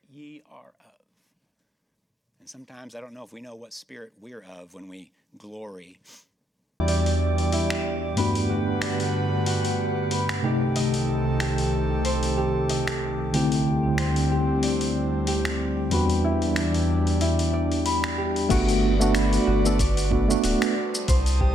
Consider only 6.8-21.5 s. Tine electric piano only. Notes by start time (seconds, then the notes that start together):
Already playing: E2 G3 B3 D4 F#4
8.16 G2 A3 B3 D4
8.20 F#4
10.42 C3 A3 D#4
10.46 G4
13.33 D3 A3 C4 E4
13.37 G4
15.90 E2 G3 B3 D4
15.94 F#4
18.49 A3 B3 D4 F#4
19.00 A3 B3 D4 F#4
19.64 A3 B3 D4 A4
20.10 A3 B3 D4 F#4
20.28 A3 B3 D4 F#4